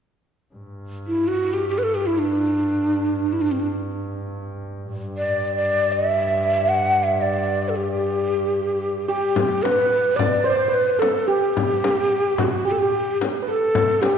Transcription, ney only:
1.07 1.29 E4 medium
1.28 1.55 F#4 medium
1.53 1.68 G4 medium
1.69 1.80 G4 medium
1.78 1.85 B4 medium
1.83 1.96 A4 medium
1.95 2.08 G4 medium
2.06 2.20 E4 medium
2.18 3.34 D4 medium
3.33 3.43 E4 medium
3.42 3.53 D4 medium
3.51 3.61 C4 medium
3.60 3.70 D4 soft
5.17 5.55 D5 medium
5.57 5.94 D5 medium
5.92 6.70 E5 medium
6.68 7.05 F#5 medium
7.04 7.23 E5 medium
7.21 7.70 D5 medium
7.69 7.77 A4 soft
7.76 9.07 G4 medium
9.08 9.64 G4 medium
9.63 10.18 B4 medium
10.16 10.47 D5 medium
10.46 10.75 C5 medium
10.73 11.01 B4 medium
11.00 11.29 A4 medium
11.27 12.41 G4 medium
12.40 12.66 F#4 medium
12.67 12.73 G4 medium
12.71 12.80 A4 medium
12.79 13.21 G4 medium
13.47 14.03 A4 medium
14.01 14.17 G4 medium

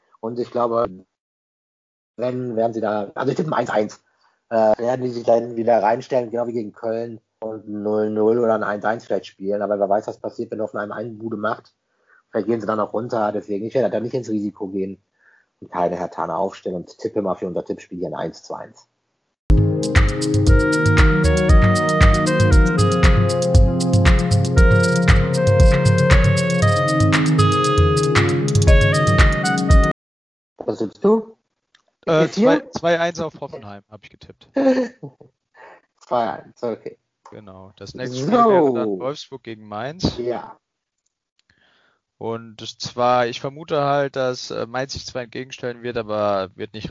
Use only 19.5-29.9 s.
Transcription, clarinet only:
20.48 21.21 A#4 loud
21.24 21.51 C#5 medium
21.49 22.26 D#5 loud
22.26 22.52 C5 loud
22.51 22.77 A#4 medium
22.77 23.51 G#4 medium
24.56 25.05 A#4 loud
25.36 26.14 C5 medium
26.12 26.62 C#5 loud
26.62 27.10 D#5 loud
27.39 28.38 G#4 loud
28.67 28.94 C#5 loud
28.93 29.43 D#5 loud
29.44 29.55 F#5 medium
29.69 29.91 D#5 loud

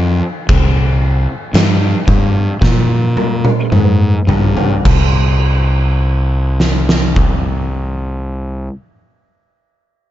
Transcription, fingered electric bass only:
0.00 0.20 F2 loud
0.49 1.25 C2 medium
1.53 1.93 G2 medium
2.08 2.47 G2 medium
2.61 3.42 A#2 loud
3.72 4.13 G#2 loud
4.27 4.69 G2 medium
4.85 8.67 C2 medium

